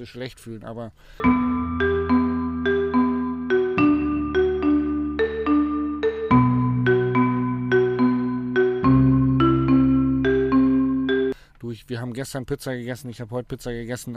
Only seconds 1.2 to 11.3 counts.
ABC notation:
X:1
M:9/8
L:1/8
Q:3/8=71
K:Em
V:1 name="Glockenspiel"
d' z8 | z8 z | z8 z | z8 z |]
V:2 name="Marimba"
B,2 G B,2 G B,2 F | D2 F D2 A D2 A | B,2 F B,2 F B,2 F | C2 E C2 G C2 G |]
V:3 name="Upright bass" clef=bass
E,,8- E,, | D,,8- D,, | B,,,8- B,,, | C,,8- C,, |]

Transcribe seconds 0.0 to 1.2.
schlecht fühlen. Aber